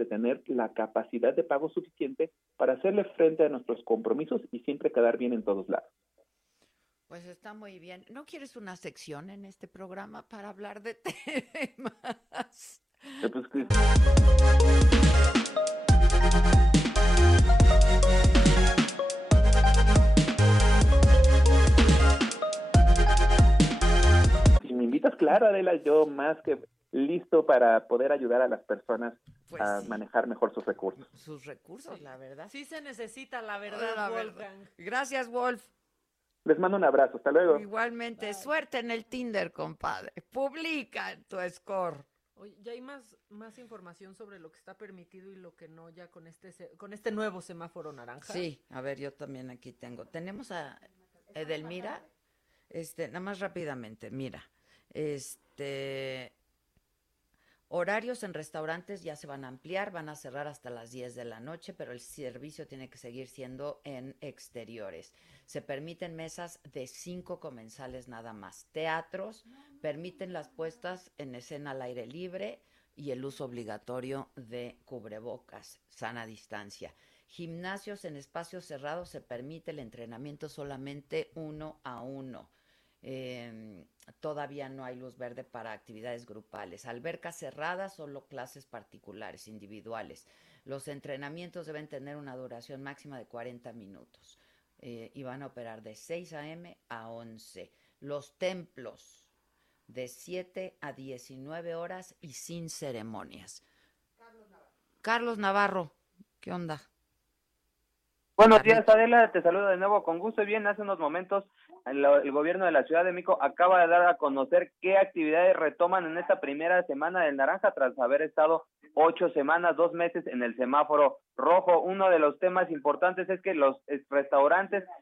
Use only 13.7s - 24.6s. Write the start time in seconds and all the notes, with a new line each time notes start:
13.74 G#1 G#3 G#4 A#4 C5 G5 G6, closed hi-hat
13.96 C#2 C#4 G#4 C5 D#5 G#5 G#6, kick, closed hi-hat
14.06 C#5
14.17 kick, closed hi-hat
14.28 C5
14.39 closed hi-hat
14.60 A#4, closed hi-hat
14.81 C#2 C#4 G#4 C5 D#5 G#5 G#6, kick, closed hi-hat
14.92 A#4, snare
15.03 snare, closed hi-hat
15.14 C#2 C#4 G#4 C5 D#5 F5 F6
15.24 closed hi-hat
15.35 snare
15.46 closed hi-hat
15.56 D#5
15.67 closed hi-hat
15.88 F1 F3 F4 G#4 D#5 G5 G6, kick, closed hi-hat
16.10 closed hi-hat
16.21 A#5
16.31 closed hi-hat
16.53 F1 F3 F4 G#4 D#5 G5 A#5 A#6, kick, closed hi-hat
16.74 snare, closed hi-hat
16.85 snare
16.96 F1 F3 F4 G#4 D#5 G5 G6, closed hi-hat
17.17 F2 F3 F4 G#4 D#5 G5 G6, closed hi-hat
17.38 F#1 F#3 F#4 A#4 F5 A#5 A#6, kick, closed hi-hat
17.49 F5
17.60 kick, closed hi-hat
17.71 D#5
17.81 closed hi-hat
18.03 C#5, closed hi-hat
18.24 F#1 F#3 F#4 A#4 F5 A#5 A#6, kick, closed hi-hat
18.35 C#5, snare
18.46 snare, closed hi-hat
18.56 F#1 F#3 F#4 A#4 F5 G#5 G#6
18.67 closed hi-hat
18.78 snare
18.88 closed hi-hat
18.99 C#5
19.10 closed hi-hat
19.31 G#1 G#3 G#4 A#4 C5 D#5 G5 G6, kick, closed hi-hat
19.53 closed hi-hat
19.64 G5
19.74 closed hi-hat
19.96 G#1 G#3 G#4 A#4 C5 D#5 A#5 A#6, kick, closed hi-hat
20.17 snare, closed hi-hat
20.28 snare
20.38 G#2 G#3 G#4 A#4 C5 G5 G6, closed hi-hat
20.60 G#1 G#3 G#4 A#4 C5 G5 G6, closed hi-hat
20.81 C#2 C#4 G#4 C5 D#5 G#5 G#6, kick, closed hi-hat
20.92 C#5
21.03 kick, closed hi-hat
21.14 C5
21.24 closed hi-hat
21.46 A#4, closed hi-hat
21.67 C#2 C#4 G#4 C5 D#5 G#5 G#6, kick, closed hi-hat
21.78 A#4, snare
21.89 snare, closed hi-hat
21.99 C#2 C#4 G#4 C5 D#5 F5 F6
22.10 closed hi-hat
22.21 snare
22.31 closed hi-hat
22.42 D#5
22.53 closed hi-hat
22.74 F1 F3 F4 G#4 D#5 F5 G5 G6, kick, closed hi-hat
22.96 closed hi-hat
23.06 G#5
23.17 closed hi-hat
23.39 F1 F3 F4 G#4 D#5 F5 A#5 A#6, kick, closed hi-hat
23.60 snare, closed hi-hat
23.71 snare
23.81 F1 F3 F4 G#4 D#5 G5 G6, closed hi-hat
24.03 F2 F3 F4 G#4 D#5 G5 G6, closed hi-hat
24.24 F#1 F#3 F#4 A#4 F5 A#5 A#6, kick, closed hi-hat
24.35 D#5
24.46 kick, closed hi-hat